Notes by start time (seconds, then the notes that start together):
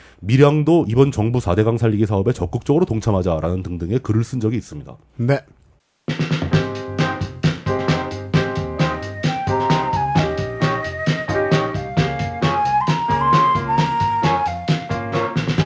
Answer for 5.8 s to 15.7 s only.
6.08 snare
6.19 snare
6.31 snare
6.42 mid tom
6.51 G#1 G#3 C4 G4, kick, snare, closed hi-hat
6.75 closed hi-hat
6.87 G1
6.99 D#4 G4 C5, snare, closed hi-hat
7.21 F1, kick, closed hi-hat
7.43 kick, snare, closed hi-hat
7.55 muted picked electric bass stroke
7.66 G1 G#3 C4 G4, kick, closed hi-hat
7.78 snare
7.88 F1 D#4 G4 C5, snare, closed hi-hat
8.11 G1, closed hi-hat
8.33 G#1 G#3 C4 G4, kick, snare, closed hi-hat
8.55 D#2, kick, closed hi-hat
8.75 D#4 D5
8.79 D#2 G4 C5, snare, closed hi-hat
8.84 D#5
9.01 G1, closed hi-hat
9.23 snare, closed hi-hat
9.28 G5
9.35 muted picked electric bass stroke
9.47 G#1 G#3 C4 G4 A#5, kick, closed hi-hat
9.59 snare
9.70 C2 D#4 G4 C5, snare, closed hi-hat
9.93 C#2 G#5, kick, closed hi-hat
10.15 D#2 C#4 D#4 F4, kick, snare, closed hi-hat
10.19 G4 D#5
10.38 A#1, kick, closed hi-hat
10.60 A#1 D#4 G4 C#5, snare, closed hi-hat
10.84 F1, closed hi-hat
11.06 snare, closed hi-hat
11.18 muted picked electric bass stroke
11.28 G1 C#4 D#4 F4, kick, closed hi-hat
11.34 G4
11.51 A#1 D#4 G4 C#5, snare, closed hi-hat
11.74 C2 F5, kick, closed hi-hat
11.97 C#2 A#3 C#4 G4, kick, snare, closed hi-hat
12.03 G#4
12.19 F1, kick, closed hi-hat
12.41 F1 F4 G#4 C#5 G#5, snare, closed hi-hat
12.64 C2, closed hi-hat
12.81 C6
12.87 A#5, snare, closed hi-hat
12.98 muted picked electric bass stroke
13.08 C#2 A#3 C#4 G#4, kick, closed hi-hat
13.21 C6
13.32 C#3 F4 G#4 C#5, snare, closed hi-hat
13.55 C#2 A#3 C#4 F4, kick, closed hi-hat
13.67 A#5
13.78 snare, closed hi-hat
14.00 G#1, kick, closed hi-hat
14.22 F2 F4 A#4 C#5 G#5, snare, closed hi-hat
14.46 F2 F5, closed hi-hat
14.68 snare, closed hi-hat
14.81 muted picked electric bass stroke
14.89 G#1 A#3 C#4 F4, kick, closed hi-hat
15.13 F4 A#4 C#5, snare
15.36 A#1, snare
15.48 snare
15.57 G#1 G3 G#3 B3 G#5, kick, snare, closed hi-hat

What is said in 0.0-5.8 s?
밀양도 이번 정부 4대강 살리기 사업에 적극적으로 동참하자라는 등등의 글을 쓴 적이 있습니다. 네.